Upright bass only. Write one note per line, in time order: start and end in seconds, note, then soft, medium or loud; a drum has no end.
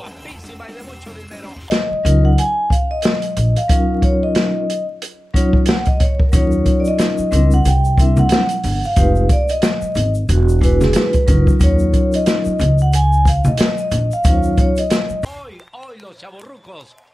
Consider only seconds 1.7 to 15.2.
1.91 muted upright bass stroke soft
2.05 2.34 C#2 loud
3.37 3.54 A#1 medium
6.33 6.63 D#2 medium
7.18 muted upright bass stroke soft
7.32 7.62 C#2 medium
7.65 8.27 C2 medium
8.64 8.81 G1 medium
8.97 9.27 F1 loud
9.82 muted upright bass stroke soft
9.96 10.26 G#1 medium
10.29 10.91 E1 loud
11.28 11.45 F#1 medium
11.61 11.90 D#2 medium
12.46 muted upright bass stroke soft
12.60 13.41 C#2 medium
13.45 13.57 B1 medium
13.91 14.09 A#1 medium
14.25 14.54 D#2 medium
15.10 muted upright bass stroke soft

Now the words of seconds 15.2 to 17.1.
Hoy, hoy los chavorrucos